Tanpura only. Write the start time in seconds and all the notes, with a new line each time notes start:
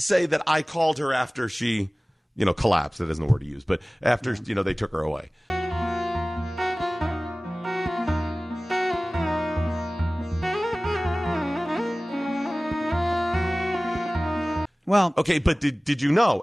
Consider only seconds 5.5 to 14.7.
Already playing: A#2 F3 A#3
5.81 A#3
6.36 A#3
6.91 A#2
7.44 F3
7.98 A#3
8.50 A#3
9.03 A#2
9.13 F3
9.66 A#3
10.18 A#3
10.72 A#2
11.24 F3
11.77 A#3
12.27 A#3
12.80 A#2
13.33 F3
13.83 A#3
14.36 A#3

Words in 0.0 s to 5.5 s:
say that I called her after she, you know, collapsed. That isn't the word to use, but after, you know, they took her away.